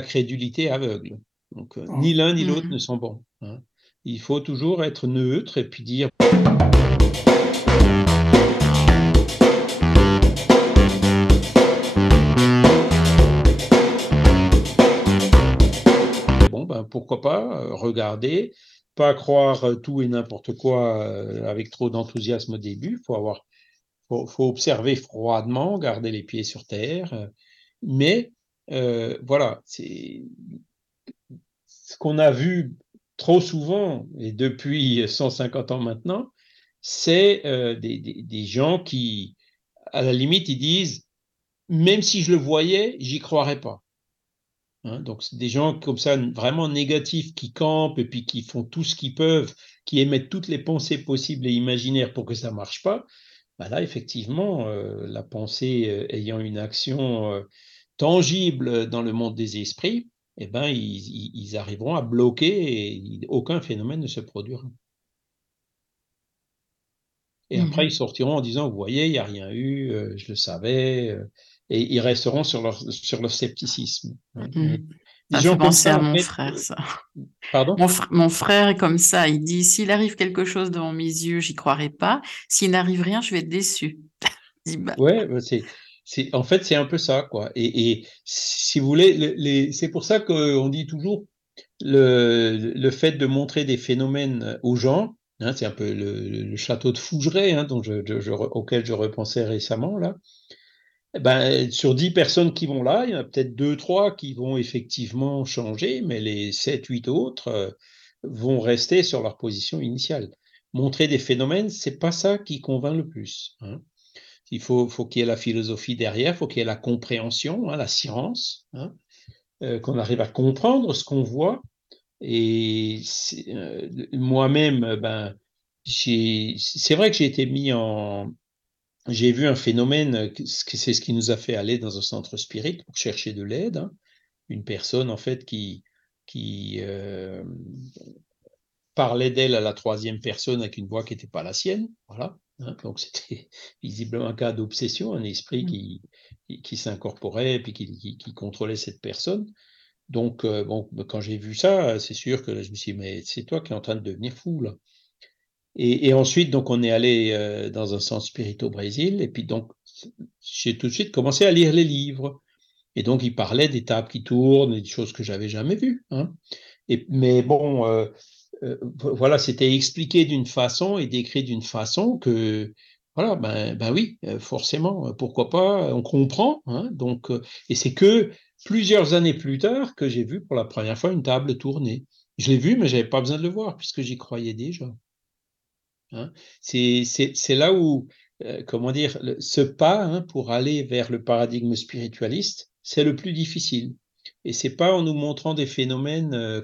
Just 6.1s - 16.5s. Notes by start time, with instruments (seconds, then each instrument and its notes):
6.20 snare
6.32 high tom
6.45 mid tom
6.60 floor tom
6.73 picked electric bass C2, kick, closed hi-hat
7.00 kick, closed hi-hat
7.14 closed hi-hat
7.27 snare, closed hi-hat
7.53 closed hi-hat
7.67 picked electric bass C2, snare
7.80 picked electric bass G2, kick, closed hi-hat
8.06 picked electric bass E2, closed hi-hat
8.33 picked electric bass A1, snare, closed hi-hat
8.60 picked electric bass D2, closed hi-hat
8.74 closed hi-hat
8.88 picked electric bass E2, kick, closed hi-hat
9.14 kick, closed hi-hat
9.28 closed hi-hat
9.41 snare, closed hi-hat
9.68 closed hi-hat
9.82 picked electric bass E2
9.95 picked electric bass G2, kick, closed hi-hat
10.22 kick, closed hi-hat
10.36 closed hi-hat
10.49 snare, closed hi-hat
10.76 picked electric bass G2, kick, closed hi-hat
10.89 closed hi-hat
11.02 picked electric bass G2, closed hi-hat
11.30 kick, closed hi-hat
11.43 closed hi-hat
11.56 snare, closed hi-hat
11.83 closed hi-hat
11.96 picked electric bass G2
12.11 picked electric bass D2, kick, closed hi-hat
12.36 picked electric bass B2, closed hi-hat
12.64 picked electric bass E2, snare, closed hi-hat
12.91 picked electric bass E2, closed hi-hat
13.05 closed hi-hat
13.18 picked electric bass D2, kick, closed hi-hat
13.45 kick, closed hi-hat
13.59 closed hi-hat
13.71 snare, closed hi-hat
13.98 closed hi-hat
14.12 picked electric bass D2
14.25 picked electric bass F#2, kick, closed hi-hat
14.52 kick, closed hi-hat
14.65 closed hi-hat
14.79 snare, closed hi-hat
15.06 picked electric bass G2, closed hi-hat
15.20 closed hi-hat
15.32 picked electric bass C2, kick, closed hi-hat
15.60 kick, closed hi-hat
15.73 closed hi-hat
15.86 snare, closed hi-hat
16.13 closed hi-hat
16.28 picked electric bass C2
16.40 picked electric bass G2, kick, closed hi-hat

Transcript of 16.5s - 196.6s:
bon ben pourquoi pas euh, regarder, pas croire euh, tout et n'importe quoi euh, avec trop d'enthousiasme au début. Faut avoir, faut, observer froidement, garder les pieds sur terre. mais euh, voilà, c'est ce qu'on a vu trop souvent et depuis 150 ans maintenant, c'est des, des gens qui, à la limite, ils disent même si je le voyais, j'y croirais pas. Hein, donc, c'est des gens comme ça, vraiment négatifs, qui campent et puis qui font tout ce qu'ils peuvent, qui émettent toutes les pensées possibles et imaginaires pour que ça marche pas. Bah là, effectivement, euh, la pensée euh, ayant une action euh, tangible dans le monde des esprits, eh ben, ils, arriveront à bloquer et aucun phénomène ne se produira. Et après, ils sortiront en disant, vous voyez, il n'y a rien eu, je le savais, et ils resteront sur leur, sur leur scepticisme. Des Ça fait penser ça, à mon frère, ça. Pardon? Mon, fr- mon frère est comme ça. Il dit s'il arrive quelque chose devant mes yeux, j'y croirai pas. S'il n'arrive rien, je vais être déçu. Bah, Ouais, bah, c'est, c'est, en fait, c'est un peu ça, quoi. Et, et si vous voulez, les, c'est pour ça qu'on dit toujours le, le fait de montrer des phénomènes aux gens, hein, c'est un peu le, le château de Fougeray, hein, dont je, je- je- auquel je repensais récemment, là. Eh Ben, sur dix personnes qui vont là, il y en a peut-être deux, trois qui vont effectivement changer, mais les sept, huit autres euh, vont rester sur leur position initiale. Montrer des phénomènes, c'est pas ça qui convainc le plus. Hein. Il faut, faut qu'il y ait la philosophie derrière, faut qu'il y ait la compréhension, hein, la science, hein, euh, qu'on arrive à comprendre ce qu'on voit. Et euh, moi-même, ben, c'est vrai que j'ai été mis en, j'ai vu un phénomène, euh, c'est ce qui nous a fait aller dans un centre spirit pour chercher de l'aide. hein. Une personne, en fait, qui, qui euh, parlait d'elle à la troisième personne avec une voix qui n'était pas la sienne. Voilà. hein. Donc, c'était visiblement un cas d'obsession, un esprit qui, qui, qui s'incorporait et puis qui, qui, qui contrôlait cette personne. Donc, euh, bon, quand j'ai vu ça, c'est sûr que je me suis dit, mais c'est toi qui es en train de devenir fou, là. Et, et ensuite, donc, on est allé euh, dans un centre spirit au Brésil, et puis donc, j'ai tout de suite commencé à lire les livres. Et donc, il parlait des tables qui tournent, et des choses que j'avais jamais vues. Hein. Et, mais bon, euh, euh, voilà, c'était expliqué d'une façon et décrit d'une façon que, voilà, ben, ben oui, euh, forcément, pourquoi pas, on comprend. Hein, donc, et c'est que plusieurs années plus tard que j'ai vu pour la première fois une table tourner. Je l'ai vu, mais j'avais pas besoin de le voir puisque j'y croyais déjà. Hein. C'est là où, comment dire, ce pas hein, pour aller vers le paradigme spiritualiste, c'est le plus difficile. Et c'est pas en nous montrant des phénomènes